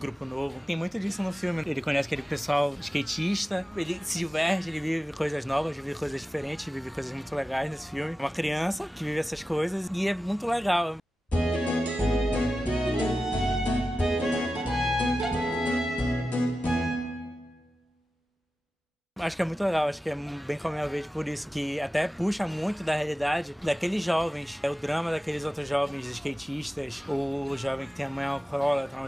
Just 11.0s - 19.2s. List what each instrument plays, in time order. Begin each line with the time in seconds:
11.31 upright bass E2, steel-string acoustic guitar E3 B3 C#4 G#4, violin D#5
11.52 steel-string acoustic guitar B3 C#4 E4 G#4, violin C#5
11.67 steel-string acoustic guitar E3 B3 C#4 G#4
11.86 steel-string acoustic guitar G#4, violin E5
11.99 upright bass G#1, steel-string acoustic guitar E3 B3 C#4 G#4, violin D#5
12.32 upright bass A1, steel-string acoustic guitar E3 B3 C#4 E4 G#4, violin C#5
12.66 upright bass B1, steel-string acoustic guitar B2 F#3 A3 D#4 F#4, violin D#5
12.85 steel-string acoustic guitar A3 D#4 F#4
12.94 steel-string acoustic guitar G#4, violin E5
12.99 steel-string acoustic guitar B2 F#3 A3 D#4 F#4 A4, violin F#5
13.32 upright bass F#1, steel-string acoustic guitar B2 F#3 A3 D#4 F#4
13.65 steel-string acoustic guitar B2 F#3 A3 D#4 F#4
13.98 upright bass E2, steel-string acoustic guitar E3 B3 C#4 G#4, violin D#5
14.18 steel-string acoustic guitar B3 C#4 E4 G#4, violin C#5
14.32 steel-string acoustic guitar E3 B3 C#4 G#4
14.55 steel-string acoustic guitar A4, violin F#5
14.65 upright bass B1, steel-string acoustic guitar E3 B3 C#4 G#4 B4, violin G#5
14.99 steel-string acoustic guitar E3 B3 C#4 G#4
15.20 steel-string acoustic guitar A4, violin F#5
15.31 upright bass E2, steel-string acoustic guitar E3 B3 C#4 G#4
15.36 violin E5
15.52 steel-string acoustic guitar B3 C#4 G#4
15.66 steel-string acoustic guitar E3 B3 C#4 G#4
15.98 upright bass B1, steel-string acoustic guitar E3 B3 C#4 G#4
16.32 steel-string acoustic guitar E3 B3 C#4 G#4
16.64 upright bass E2, steel-string acoustic guitar E3 B3 C#4 G#4, violin G#5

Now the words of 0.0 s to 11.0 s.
grupo novo. Tem muito disso no filme. Ele conhece aquele pessoal skatista, ele se diverte, ele vive coisas novas, vive coisas diferentes, vive coisas muito legais nesse filme. Uma criança que vive essas coisas e é muito legal.